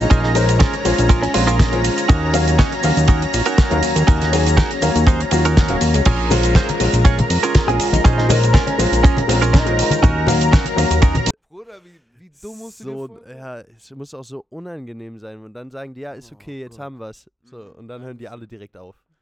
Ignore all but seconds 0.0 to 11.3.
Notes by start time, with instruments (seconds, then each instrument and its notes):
Already playing: grand piano G#3 C#4 F4, analog synth pad C#4 A#5
0.00 cabasa
0.10 analog synth bass A#1, clean electric guitar C#4 D#4 F4 G#4 A#4, kick, closed hi-hat, cabasa
0.23 clean electric guitar D#4, snare
0.35 grand piano G#3 C#4 A#4 C5, clean electric guitar D#4, open hi-hat, cabasa
0.49 closed hi-hat, cabasa
0.59 clean electric guitar C#4 F4 G#4 A#4, kick, snare, closed hi-hat, cabasa
0.73 closed hi-hat
0.85 analog synth bass A#1, grand piano G#3 C#4 F4 C5, muted clean electric guitar stroke, open hi-hat, cabasa
0.98 analog synth bass A#1, closed hi-hat, cabasa
1.09 clean electric guitar C#4 F4 G#4 A#4, kick, closed hi-hat, cabasa
1.23 clean electric guitar C#4, closed hi-hat
1.34 analog synth bass A#1, grand piano G#3 C4 C#4 F4, clean electric guitar F4, muted clean electric guitar stroke, open hi-hat, cabasa
1.47 clean electric guitar C#4 F4 G#4 A#4, closed hi-hat, cabasa
1.59 kick, snare, closed hi-hat, cabasa
1.72 grand piano G#3 C#4 F4 C5, closed hi-hat
1.84 open hi-hat, cabasa
1.98 closed hi-hat, cabasa
2.08 analog synth bass D#2, clean electric guitar C#4 D#4 F#4 A#4, kick, closed hi-hat, cabasa
2.33 grand piano F#3 A#3 C#4 F5, open hi-hat, cabasa
2.48 closed hi-hat, cabasa
2.58 clean electric guitar C#4 D#4 F#4 C#5, kick, snare, closed hi-hat, cabasa
2.72 closed hi-hat
2.82 analog synth bass D#2, grand piano F#3 A#3 C#4 F5, muted clean electric guitar stroke, open hi-hat, cabasa
2.97 analog synth bass D#2, closed hi-hat, cabasa
3.08 clean electric guitar C#4 D#4 F#4 A#4, kick, closed hi-hat, cabasa
3.22 closed hi-hat
3.34 analog synth bass A#1, muted clean electric guitar stroke, open hi-hat, cabasa
3.45 clean electric guitar C#4 D#4 F#4 A#4, closed hi-hat, cabasa
3.58 kick, snare, closed hi-hat, cabasa
3.70 analog synth bass D#2, grand piano F#3 A#3 C#4 F5, closed hi-hat
3.83 analog synth bass D#2, open hi-hat, cabasa
3.96 analog synth bass D#2, closed hi-hat, cabasa
4.07 analog synth bass D#2, clean electric guitar C#4 D#4 F#4 A#4, kick, closed hi-hat, cabasa
4.22 snare, closed hi-hat
4.32 grand piano F#3 A#3 C#4 G#4, open hi-hat, cabasa
4.46 closed hi-hat, cabasa
4.57 clean electric guitar C#4 D#4 F#4 A#4, kick, snare, closed hi-hat, cabasa
4.71 closed hi-hat
4.82 analog synth bass D#2, grand piano F#3 A#3 C#4 F5, muted clean electric guitar stroke, open hi-hat, cabasa
4.95 analog synth bass D#2, closed hi-hat, cabasa
5.07 clean electric guitar C#4 D#4 F#4 C5, kick, closed hi-hat, cabasa
5.20 closed hi-hat
5.31 analog synth bass D#2, grand piano F#3 A#3 C#4 F4, muted clean electric guitar stroke, open hi-hat, cabasa
5.45 clean electric guitar C#4 D#4 F#4 A#4, closed hi-hat, cabasa
5.57 kick, snare, closed hi-hat, cabasa
5.68 analog synth bass D#1, grand piano F#3 A#3 C#4 F5, closed hi-hat
5.81 analog synth bass D#2, open hi-hat, cabasa
5.94 analog synth bass C#2, closed hi-hat, cabasa
6.05 analog synth bass A#1, clean electric guitar C#4 F4 G#4 A#4, analog synth pad A#4 A#5, kick, closed hi-hat, crash, low conga, cabasa
6.30 grand piano G#3 C#4 F4 C5, open hi-hat, high conga, low conga, cabasa
6.43 closed hi-hat, cabasa
6.55 clean electric guitar C#4 F4 G#4 C5, kick, snare, closed hi-hat, cabasa
6.69 closed hi-hat, high conga
6.80 analog synth bass A#1, grand piano G#3 C#4 F4, muted clean electric guitar stroke, open hi-hat, cabasa
6.93 analog synth bass A#1, closed hi-hat, cabasa
7.05 clean electric guitar C#4 F4 G#4 C#5, kick, closed hi-hat, cabasa
7.19 closed hi-hat, high conga, low conga
7.30 analog synth bass F2, muted clean electric guitar stroke, open hi-hat, cabasa
7.43 clean electric guitar C#4 F4 G#4 A#4, closed hi-hat, cabasa
7.55 kick, snare, closed hi-hat, high conga, cabasa
7.67 analog synth bass A#1, grand piano G#3 C#4 F4, clean electric guitar G#4, closed hi-hat
7.79 analog synth bass A#1, open hi-hat, cabasa
7.92 analog synth bass A#1, clean electric guitar D#4, closed hi-hat, high conga, cabasa
8.04 analog synth bass A#1, clean electric guitar C#4 D#4 F4 G#4 C5, kick, closed hi-hat, low conga, cabasa
8.18 clean electric guitar D#4, snare
8.29 grand piano G#3 C#4 A#4 C5, clean electric guitar D#4, open hi-hat, high conga, low conga, cabasa
8.43 closed hi-hat, cabasa
8.53 clean electric guitar C#4 F4 G#4 A#4, kick, snare, closed hi-hat, cabasa
8.67 clean electric guitar C#4, closed hi-hat, high conga
8.78 analog synth bass A#1, grand piano G#3 C#4 F4 C5, muted clean electric guitar stroke, open hi-hat, cabasa
8.92 analog synth bass A#1, closed hi-hat, cabasa
9.03 clean electric guitar C#4 F4 G#4 A#4, kick, closed hi-hat, cabasa
9.17 closed hi-hat, high conga, low conga
9.28 analog synth bass A#1, grand piano G#3 C4 C#4 F4, muted clean electric guitar stroke, open hi-hat, cabasa
9.42 clean electric guitar C#4 F4 G#4 A#4, closed hi-hat, cabasa
9.53 clean electric guitar D#4, kick, snare, closed hi-hat, high conga, cabasa
9.66 grand piano G#3 C#4 F4 C5, closed hi-hat
9.79 open hi-hat, cabasa
9.90 closed hi-hat, high conga, cabasa
10.02 analog synth bass D#2, clean electric guitar C#4 D#4 F#4 A#4, kick, closed hi-hat, low conga, cabasa
10.27 grand piano F#3 A#3 C#4 F5, open hi-hat, high conga, low conga, cabasa
10.41 closed hi-hat, cabasa
10.52 clean electric guitar C#4 D#4 F#4 A#4, kick, snare, closed hi-hat, cabasa
10.64 closed hi-hat, high conga
10.76 analog synth bass D#2, grand piano F#3 A#3 C#4 F5, muted clean electric guitar stroke, open hi-hat, cabasa
10.90 analog synth bass D#2, closed hi-hat, cabasa
11.02 clean electric guitar C#4 D#4 F#4 A#4, kick, closed hi-hat, cabasa
11.14 closed hi-hat, high conga, low conga
11.26 analog synth bass A#1, muted clean electric guitar stroke, open hi-hat, cabasa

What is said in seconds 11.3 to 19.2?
Bruder, wie, wie dumm musst du so, dir vorstellen? Ja, es muss auch so unangenehm sein. Und dann sagen die, ja, ist Oh okay, jetzt Gott. haben wir's. So, Mhm. und dann hören die alle direkt auf.